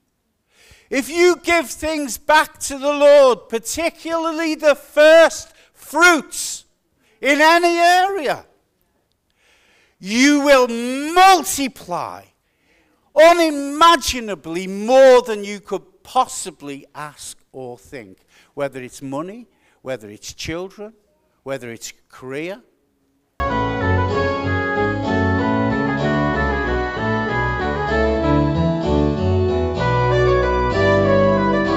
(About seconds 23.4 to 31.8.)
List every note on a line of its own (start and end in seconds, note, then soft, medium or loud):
23.40 24.11 C#4 soft
23.40 24.08 F#4 soft
23.40 24.14 F#5 soft
23.49 23.81 A1 soft
23.49 23.81 A2 soft
23.49 23.78 A2 soft
23.49 23.82 B4 medium
23.49 23.82 B4 soft
23.81 24.12 F#1 soft
23.81 24.12 F#2 soft
23.81 24.10 F#2 soft
23.81 23.97 A4 medium
23.81 23.97 A4 soft
23.97 24.13 B4 soft
23.97 24.05 B4 medium
24.09 24.41 G#3 soft
24.09 25.03 C#4 soft
24.09 25.04 G#4 soft
24.13 24.21 F1 soft
24.13 24.41 F2 soft
24.13 24.21 F2 soft
24.13 25.99 C#4 soft
24.13 24.44 C#5 medium
24.13 24.28 C#5 medium
24.13 25.06 G#5 soft
24.44 24.52 F#1 soft
24.44 24.52 F#2 soft
24.44 24.73 F#2 soft
24.44 24.75 G#4 soft
24.44 24.76 G#4 medium
24.76 25.07 G#1 soft
24.76 25.07 G#2 soft
24.76 25.04 G#2 soft
24.76 24.84 G#4 soft
24.76 24.91 G#4 medium
25.03 25.96 A3 soft
25.03 25.98 C#4 soft
25.03 25.99 F#4 soft
25.07 25.38 F#1 soft
25.07 25.38 F#2 soft
25.07 25.36 F#2 soft
25.07 25.16 A4 medium
25.07 25.39 A4 medium
25.07 26.02 A5 soft
25.38 25.70 A1 soft
25.38 25.67 A2 soft
25.38 25.70 A2 soft
25.38 25.47 B4 soft
25.38 25.71 B4 medium
25.70 26.02 C#2 soft
25.70 26.02 C#3 soft
25.70 25.99 C#3 soft
25.70 25.77 A4 soft
25.70 25.86 A4 medium
25.86 25.92 G#4 soft
25.86 25.94 G#4 medium
25.97 26.30 A3 soft
25.97 27.85 D4 soft
25.97 27.86 F#4 soft
26.02 26.34 D2 soft
26.02 26.33 D3 soft
26.02 26.30 D3 soft
26.02 26.96 D4 soft
26.02 26.10 F#4 soft
26.02 26.34 F#4 medium
26.02 27.91 B5 soft
26.33 26.65 C#2 soft
26.33 26.64 C#3 soft
26.33 26.62 C#3 soft
26.33 26.49 A4 medium
26.33 26.53 A4 medium
26.49 26.65 G#4 soft
26.49 26.66 G#4 medium
26.64 26.72 B1 soft
26.64 26.73 B2 soft
26.64 26.94 B2 soft
26.64 26.96 F#4 soft
26.64 27.00 F#4 medium
26.96 27.27 A1 medium
26.96 27.25 A2 soft
26.96 27.27 A2 soft
26.96 27.89 D4 soft
26.96 27.28 A4 medium
26.96 27.30 A4 medium
27.28 27.59 B1 soft
27.28 27.59 B2 soft
27.28 27.57 B2 soft
27.28 27.59 G#4 medium
27.28 27.62 G#4 medium
27.59 27.90 D2 soft
27.59 27.90 D3 soft
27.59 27.88 D3 soft
27.59 27.66 F#4 medium
27.59 27.77 F#4 medium
27.75 27.91 G#4 medium
27.75 27.90 G#4 medium
27.87 28.21 C#2 medium
27.87 28.22 C#3 medium
27.87 28.80 A3 soft
27.87 28.81 E4 soft
27.87 28.22 A4 medium
27.87 28.05 A4 medium
27.91 28.20 C#3 soft
27.91 28.86 E4 soft
27.91 28.84 A5 soft
28.22 28.53 D2 soft
28.22 28.53 D3 soft
28.22 28.51 D3 soft
28.22 28.53 E4 soft
28.22 28.37 E4 medium
28.54 28.62 E2 soft
28.54 28.62 E3 soft
28.54 28.83 E3 soft
28.81 29.44 A3 soft
28.81 29.75 D4 soft
28.81 29.76 F#4 soft
28.85 29.16 D2 medium
28.85 29.16 D3 medium
28.85 29.14 D3 soft
28.85 29.79 F#4 soft
28.85 29.78 A5 soft
29.17 29.48 F#2 soft
29.17 29.48 F#3 soft
29.17 29.45 F#3 soft
29.48 29.79 E2 medium
29.48 29.79 E3 soft
29.48 29.77 E3 soft
29.75 30.70 B2 soft
29.75 30.69 B3 soft
29.75 30.70 D4 soft
29.75 30.71 F#4 soft
29.79 30.70 B1 medium
29.79 30.70 B2 medium
29.79 30.71 F#4 medium
29.79 29.87 B4 medium
29.79 30.13 B4 medium
29.79 30.70 D6 medium
30.10 30.26 D5 medium
30.10 30.27 D5 medium
30.26 30.33 C#5 medium
30.26 30.42 C#5 medium
30.42 30.50 B4 medium
30.42 30.73 B4 medium
30.70 31.64 B3 soft
30.70 31.65 E4 soft
30.70 31.66 G4 soft
30.70 31.07 D5 medium
30.70 31.05 D5 medium
30.74 31.67 G1 medium
30.74 31.65 G2 soft
30.74 31.67 G2 medium
30.74 31.67 E4 medium
30.74 31.68 B5 medium
31.05 31.36 C#5 medium
31.05 31.39 C#5 medium
31.36 31.52 B4 medium
31.36 31.53 B4 medium
31.52 31.59 D5 medium
31.52 31.70 D5 medium
31.65 31.77 G2 medium
31.65 31.77 B3 soft
31.65 31.77 E4 soft
31.65 31.77 G4 soft
31.65 31.77 C#5 medium
31.69 31.77 G1 medium
31.69 31.77 G2 soft
31.69 31.77 E4 medium
31.69 31.77 B5 medium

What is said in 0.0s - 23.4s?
If you give things back to the Lord, particularly the first fruits in any area, you will multiply unimaginably more than you could possibly ask or think. Whether it's money, whether it's children, whether it's career.